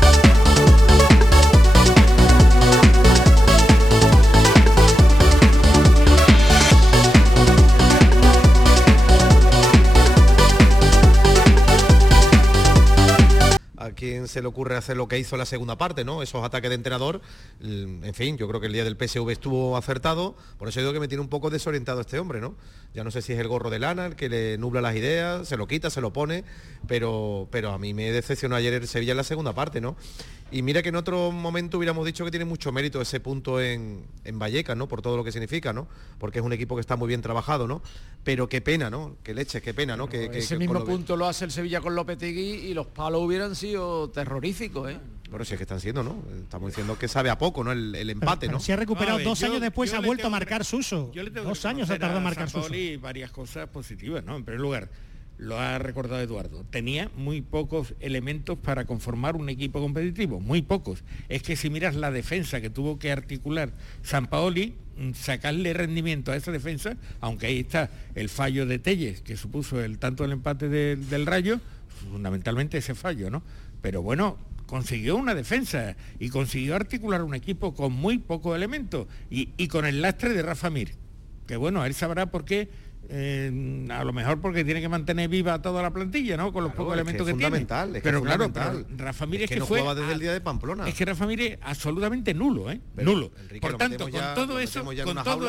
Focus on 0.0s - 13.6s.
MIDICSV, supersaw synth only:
0, 0, Header, 1, 2, 480
1, 0, Start_track
1, 0, Key_signature, 2, "minor"
1, 0, Tempo, 431655
1, 1706, Time_signature, 4, 2, 24, 8
1, 15089, End_track
2, 0, Start_track
2, 0, Title_t, "Supersaw synth"
2, 0, Program_c, 0, 81
2, 25, Note_on_c, 0, 74, 83
2, 25, Note_on_c, 0, 78, 95
2, 112, Note_off_c, 0, 74, 0
2, 112, Note_off_c, 0, 78, 0
2, 145, Note_on_c, 0, 69, 67
2, 232, Note_off_c, 0, 69, 0
2, 265, Note_on_c, 0, 73, 78
2, 266, Note_on_c, 0, 76, 98
2, 352, Note_off_c, 0, 73, 0
2, 352, Note_off_c, 0, 76, 0
2, 385, Note_on_c, 0, 69, 66
2, 472, Note_off_c, 0, 69, 0
2, 505, Note_on_c, 0, 69, 64
2, 592, Note_off_c, 0, 69, 0
2, 625, Note_on_c, 0, 69, 67
2, 712, Note_off_c, 0, 69, 0
2, 745, Note_on_c, 0, 69, 73
2, 745, Note_on_c, 0, 73, 94
2, 832, Note_off_c, 0, 69, 0
2, 832, Note_off_c, 0, 73, 0
2, 865, Note_on_c, 0, 69, 66
2, 952, Note_off_c, 0, 69, 0
2, 985, Note_on_c, 0, 69, 65
2, 1072, Note_off_c, 0, 69, 0
2, 1105, Note_on_c, 0, 69, 76
2, 1105, Note_on_c, 0, 73, 98
2, 1192, Note_off_c, 0, 69, 0
2, 1192, Note_off_c, 0, 73, 0
2, 1226, Note_on_c, 0, 69, 65
2, 1312, Note_off_c, 0, 69, 0
2, 1346, Note_on_c, 0, 69, 61
2, 1432, Note_off_c, 0, 69, 0
2, 1466, Note_on_c, 0, 69, 84
2, 1466, Note_on_c, 0, 73, 93
2, 1552, Note_off_c, 0, 69, 0
2, 1552, Note_off_c, 0, 73, 0
2, 1586, Note_on_c, 0, 69, 64
2, 1672, Note_off_c, 0, 69, 0
2, 1706, Note_on_c, 0, 71, 80
2, 1706, Note_on_c, 0, 74, 97
2, 1792, Note_off_c, 0, 71, 0
2, 1792, Note_off_c, 0, 74, 0
2, 1826, Note_on_c, 0, 66, 61
2, 1912, Note_off_c, 0, 66, 0
2, 1945, Note_on_c, 0, 71, 82
2, 1945, Note_on_c, 0, 74, 97
2, 2032, Note_off_c, 0, 71, 0
2, 2032, Note_off_c, 0, 74, 0
2, 2065, Note_on_c, 0, 66, 66
2, 2152, Note_off_c, 0, 66, 0
2, 2185, Note_on_c, 0, 69, 77
2, 2185, Note_on_c, 0, 73, 95
2, 2271, Note_off_c, 0, 73, 0
2, 2272, Note_off_c, 0, 69, 0
2, 2305, Note_on_c, 0, 66, 64
2, 2392, Note_off_c, 0, 66, 0
2, 2425, Note_on_c, 0, 66, 65
2, 2512, Note_off_c, 0, 66, 0
2, 2546, Note_on_c, 0, 66, 64
2, 2632, Note_off_c, 0, 66, 0
2, 2665, Note_on_c, 0, 66, 77
2, 2665, Note_on_c, 0, 69, 98
2, 2752, Note_off_c, 0, 66, 0
2, 2752, Note_off_c, 0, 69, 0
2, 2785, Note_on_c, 0, 66, 66
2, 2872, Note_off_c, 0, 66, 0
2, 2906, Note_on_c, 0, 66, 68
2, 2992, Note_off_c, 0, 66, 0
2, 3026, Note_on_c, 0, 66, 80
2, 3026, Note_on_c, 0, 69, 93
2, 3112, Note_off_c, 0, 66, 0
2, 3112, Note_off_c, 0, 69, 0
2, 3145, Note_on_c, 0, 66, 64
2, 3232, Note_off_c, 0, 66, 0
2, 3265, Note_on_c, 0, 66, 61
2, 3352, Note_off_c, 0, 66, 0
2, 3385, Note_on_c, 0, 66, 80
2, 3385, Note_on_c, 0, 69, 98
2, 3472, Note_off_c, 0, 66, 0
2, 3472, Note_off_c, 0, 69, 0
2, 3506, Note_on_c, 0, 66, 68
2, 3592, Note_off_c, 0, 66, 0
2, 3625, Note_on_c, 0, 73, 81
2, 3625, Note_on_c, 0, 76, 99
2, 3712, Note_off_c, 0, 73, 0
2, 3712, Note_off_c, 0, 76, 0
2, 3745, Note_on_c, 0, 69, 62
2, 3832, Note_off_c, 0, 69, 0
2, 3865, Note_on_c, 0, 73, 84
2, 3865, Note_on_c, 0, 76, 96
2, 3952, Note_off_c, 0, 73, 0
2, 3952, Note_off_c, 0, 76, 0
2, 3985, Note_on_c, 0, 69, 65
2, 4072, Note_off_c, 0, 69, 0
2, 4104, Note_on_c, 0, 69, 78
2, 4104, Note_on_c, 0, 73, 93
2, 4191, Note_off_c, 0, 69, 0
2, 4191, Note_off_c, 0, 73, 0
2, 4225, Note_on_c, 0, 69, 66
2, 4312, Note_off_c, 0, 69, 0
2, 4345, Note_on_c, 0, 69, 69
2, 4432, Note_off_c, 0, 69, 0
2, 4465, Note_on_c, 0, 69, 62
2, 4552, Note_off_c, 0, 69, 0
2, 4585, Note_on_c, 0, 67, 78
2, 4585, Note_on_c, 0, 71, 93
2, 4672, Note_off_c, 0, 67, 0
2, 4672, Note_off_c, 0, 71, 0
2, 4704, Note_on_c, 0, 69, 67
2, 4791, Note_off_c, 0, 69, 0
2, 4825, Note_on_c, 0, 69, 65
2, 4912, Note_off_c, 0, 69, 0
2, 4945, Note_on_c, 0, 67, 74
2, 4945, Note_on_c, 0, 71, 92
2, 5032, Note_off_c, 0, 67, 0
2, 5032, Note_off_c, 0, 71, 0
2, 5065, Note_on_c, 0, 69, 62
2, 5152, Note_off_c, 0, 69, 0
2, 5184, Note_on_c, 0, 69, 62
2, 5271, Note_off_c, 0, 69, 0
2, 5305, Note_on_c, 0, 67, 82
2, 5305, Note_on_c, 0, 71, 99
2, 5392, Note_off_c, 0, 67, 0
2, 5392, Note_off_c, 0, 71, 0
2, 5425, Note_on_c, 0, 69, 63
2, 5512, Note_off_c, 0, 69, 0
2, 5545, Note_on_c, 0, 74, 101
2, 5546, Note_on_c, 0, 66, 78
2, 5632, Note_off_c, 0, 66, 0
2, 5632, Note_off_c, 0, 74, 0
2, 5665, Note_on_c, 0, 62, 63
2, 5752, Note_off_c, 0, 62, 0
2, 5786, Note_on_c, 0, 66, 80
2, 5786, Note_on_c, 0, 74, 94
2, 5872, Note_off_c, 0, 66, 0
2, 5872, Note_off_c, 0, 74, 0
2, 5906, Note_on_c, 0, 62, 65
2, 5992, Note_off_c, 0, 62, 0
2, 6025, Note_on_c, 0, 73, 95
2, 6026, Note_on_c, 0, 69, 78
2, 6112, Note_off_c, 0, 69, 0
2, 6112, Note_off_c, 0, 73, 0
2, 6146, Note_on_c, 0, 62, 69
2, 6232, Note_off_c, 0, 62, 0
2, 6266, Note_on_c, 0, 62, 62
2, 6352, Note_off_c, 0, 62, 0
2, 6386, Note_on_c, 0, 62, 64
2, 6472, Note_off_c, 0, 62, 0
2, 6506, Note_on_c, 0, 66, 76
2, 6506, Note_on_c, 0, 74, 99
2, 6592, Note_off_c, 0, 66, 0
2, 6592, Note_off_c, 0, 74, 0
2, 6626, Note_on_c, 0, 62, 65
2, 6712, Note_off_c, 0, 62, 0
2, 6745, Note_on_c, 0, 62, 67
2, 6832, Note_off_c, 0, 62, 0
2, 6866, Note_on_c, 0, 73, 74
2, 6866, Note_on_c, 0, 76, 93
2, 6952, Note_off_c, 0, 73, 0
2, 6952, Note_off_c, 0, 76, 0
2, 6986, Note_on_c, 0, 62, 64
2, 7072, Note_off_c, 0, 62, 0
2, 7106, Note_on_c, 0, 62, 62
2, 7192, Note_off_c, 0, 62, 0
2, 7226, Note_on_c, 0, 74, 78
2, 7226, Note_on_c, 0, 78, 94
2, 7312, Note_off_c, 0, 74, 0
2, 7312, Note_off_c, 0, 78, 0
2, 7345, Note_on_c, 0, 62, 64
2, 7432, Note_off_c, 0, 62, 0
2, 7466, Note_on_c, 0, 69, 79
2, 7466, Note_on_c, 0, 73, 100
2, 7552, Note_off_c, 0, 69, 0
2, 7552, Note_off_c, 0, 73, 0
2, 7586, Note_on_c, 0, 66, 60
2, 7672, Note_off_c, 0, 66, 0
2, 7706, Note_on_c, 0, 69, 81
2, 7707, Note_on_c, 0, 73, 95
2, 7792, Note_off_c, 0, 69, 0
2, 7793, Note_off_c, 0, 73, 0
2, 7826, Note_on_c, 0, 66, 66
2, 7912, Note_off_c, 0, 66, 0
2, 7946, Note_on_c, 0, 71, 90
2, 7947, Note_on_c, 0, 62, 79
2, 8032, Note_off_c, 0, 71, 0
2, 8033, Note_off_c, 0, 62, 0
2, 8066, Note_on_c, 0, 66, 65
2, 8152, Note_off_c, 0, 66, 0
2, 8186, Note_on_c, 0, 66, 64
2, 8272, Note_off_c, 0, 66, 0
2, 8306, Note_on_c, 0, 66, 65
2, 8392, Note_off_c, 0, 66, 0
2, 8426, Note_on_c, 0, 62, 77
2, 8426, Note_on_c, 0, 66, 93
2, 8512, Note_off_c, 0, 62, 0
2, 8512, Note_off_c, 0, 66, 0
2, 8546, Note_on_c, 0, 66, 67
2, 8632, Note_off_c, 0, 66, 0
2, 8666, Note_on_c, 0, 66, 67
2, 8752, Note_off_c, 0, 66, 0
2, 8786, Note_on_c, 0, 62, 78
2, 8786, Note_on_c, 0, 66, 93
2, 8872, Note_off_c, 0, 62, 0
2, 8872, Note_off_c, 0, 66, 0
2, 9025, Note_on_c, 0, 66, 65
2, 9112, Note_off_c, 0, 66, 0
2, 9145, Note_on_c, 0, 59, 86
2, 9145, Note_on_c, 0, 67, 94
2, 9232, Note_off_c, 0, 59, 0
2, 9232, Note_off_c, 0, 67, 0
2, 9265, Note_on_c, 0, 66, 67
2, 9352, Note_off_c, 0, 66, 0
2, 9385, Note_on_c, 0, 71, 79
2, 9385, Note_on_c, 0, 74, 103
2, 9472, Note_off_c, 0, 71, 0
2, 9472, Note_off_c, 0, 74, 0
2, 9505, Note_on_c, 0, 66, 63
2, 9592, Note_off_c, 0, 66, 0
2, 9626, Note_on_c, 0, 71, 85
2, 9626, Note_on_c, 0, 74, 94
2, 9712, Note_off_c, 0, 71, 0
2, 9712, Note_off_c, 0, 74, 0
2, 9745, Note_on_c, 0, 66, 64
2, 9832, Note_off_c, 0, 66, 0
2, 9865, Note_on_c, 0, 69, 74
2, 9865, Note_on_c, 0, 73, 92
2, 9952, Note_off_c, 0, 69, 0
2, 9952, Note_off_c, 0, 73, 0
2, 9985, Note_on_c, 0, 66, 67
2, 10072, Note_off_c, 0, 66, 0
2, 10105, Note_on_c, 0, 66, 65
2, 10192, Note_off_c, 0, 66, 0
2, 10225, Note_on_c, 0, 66, 62
2, 10311, Note_off_c, 0, 66, 0
2, 10345, Note_on_c, 0, 66, 80
2, 10345, Note_on_c, 0, 69, 97
2, 10432, Note_off_c, 0, 66, 0
2, 10432, Note_off_c, 0, 69, 0
2, 10465, Note_on_c, 0, 66, 66
2, 10552, Note_off_c, 0, 66, 0
2, 10586, Note_on_c, 0, 66, 67
2, 10672, Note_off_c, 0, 66, 0
2, 10705, Note_on_c, 0, 66, 74
2, 10705, Note_on_c, 0, 69, 96
2, 10792, Note_off_c, 0, 66, 0
2, 10792, Note_off_c, 0, 69, 0
2, 10825, Note_on_c, 0, 66, 65
2, 10912, Note_off_c, 0, 66, 0
2, 10945, Note_on_c, 0, 66, 65
2, 11032, Note_off_c, 0, 66, 0
2, 11065, Note_on_c, 0, 66, 82
2, 11065, Note_on_c, 0, 69, 97
2, 11152, Note_off_c, 0, 66, 0
2, 11152, Note_off_c, 0, 69, 0
2, 11185, Note_on_c, 0, 66, 65
2, 11272, Note_off_c, 0, 66, 0
2, 11304, Note_on_c, 0, 71, 83
2, 11304, Note_on_c, 0, 74, 103
2, 11391, Note_off_c, 0, 71, 0
2, 11391, Note_off_c, 0, 74, 0
2, 11425, Note_on_c, 0, 67, 63
2, 11512, Note_off_c, 0, 67, 0
2, 11545, Note_on_c, 0, 74, 94
2, 11546, Note_on_c, 0, 71, 86
2, 11632, Note_off_c, 0, 71, 0
2, 11632, Note_off_c, 0, 74, 0
2, 11666, Note_on_c, 0, 67, 67
2, 11752, Note_off_c, 0, 67, 0
2, 11786, Note_on_c, 0, 71, 75
2, 11786, Note_on_c, 0, 74, 91
2, 11872, Note_off_c, 0, 71, 0
2, 11872, Note_off_c, 0, 74, 0
2, 11906, Note_on_c, 0, 67, 66
2, 11992, Note_off_c, 0, 67, 0
2, 12026, Note_on_c, 0, 67, 67
2, 12112, Note_off_c, 0, 67, 0
2, 12146, Note_on_c, 0, 67, 63
2, 12232, Note_off_c, 0, 67, 0
2, 12266, Note_on_c, 0, 66, 79
2, 12266, Note_on_c, 0, 69, 96
2, 12352, Note_off_c, 0, 66, 0
2, 12352, Note_off_c, 0, 69, 0
2, 12386, Note_on_c, 0, 67, 65
2, 12472, Note_off_c, 0, 67, 0
2, 12505, Note_on_c, 0, 67, 68
2, 12592, Note_off_c, 0, 67, 0
2, 12626, Note_on_c, 0, 66, 76
2, 12626, Note_on_c, 0, 69, 92
2, 12712, Note_off_c, 0, 66, 0
2, 12712, Note_off_c, 0, 69, 0
2, 12746, Note_on_c, 0, 67, 62
2, 12832, Note_off_c, 0, 67, 0
2, 12866, Note_on_c, 0, 67, 65
2, 12952, Note_off_c, 0, 67, 0
2, 12986, Note_on_c, 0, 66, 83
2, 12986, Note_on_c, 0, 69, 101
2, 13072, Note_off_c, 0, 66, 0
2, 13072, Note_off_c, 0, 69, 0
2, 13106, Note_on_c, 0, 67, 64
2, 13192, Note_off_c, 0, 67, 0
2, 13226, Note_on_c, 0, 71, 77
2, 13226, Note_on_c, 0, 79, 96
2, 13312, Note_off_c, 0, 71, 0
2, 13312, Note_off_c, 0, 79, 0
2, 13346, Note_on_c, 0, 67, 65
2, 13432, Note_off_c, 0, 67, 0
2, 13466, Note_on_c, 0, 71, 83
2, 13466, Note_on_c, 0, 79, 95
2, 13552, Note_off_c, 0, 71, 0
2, 13552, Note_off_c, 0, 79, 0
2, 13586, Note_on_c, 0, 67, 66
2, 13672, Note_off_c, 0, 67, 0
2, 13704, Note_on_c, 0, 74, 72
2, 13705, Note_on_c, 0, 78, 95
2, 13791, Note_off_c, 0, 74, 0
2, 13792, Note_off_c, 0, 78, 0
2, 13825, Note_on_c, 0, 67, 65
2, 13912, Note_off_c, 0, 67, 0
2, 13945, Note_on_c, 0, 67, 69
2, 14032, Note_off_c, 0, 67, 0
2, 14065, Note_on_c, 0, 67, 66
2, 14152, Note_off_c, 0, 67, 0
2, 14184, Note_on_c, 0, 74, 98
2, 14185, Note_on_c, 0, 71, 79
2, 14271, Note_off_c, 0, 74, 0
2, 14272, Note_off_c, 0, 71, 0
2, 14305, Note_on_c, 0, 67, 66
2, 14392, Note_off_c, 0, 67, 0
2, 14425, Note_on_c, 0, 67, 67
2, 14512, Note_off_c, 0, 67, 0
2, 14545, Note_on_c, 0, 67, 76
2, 14545, Note_on_c, 0, 76, 94
2, 14632, Note_off_c, 0, 67, 0
2, 14632, Note_off_c, 0, 76, 0
2, 14666, Note_on_c, 0, 67, 60
2, 14752, Note_off_c, 0, 67, 0
2, 14786, Note_on_c, 0, 67, 64
2, 14872, Note_off_c, 0, 67, 0
2, 14906, Note_on_c, 0, 74, 82
2, 14906, Note_on_c, 0, 78, 92
2, 14992, Note_off_c, 0, 74, 0
2, 14992, Note_off_c, 0, 78, 0
2, 15025, Note_on_c, 0, 67, 63
2, 15089, Note_off_c, 0, 67, 0
2, 15089, End_track
0, 0, End_of_file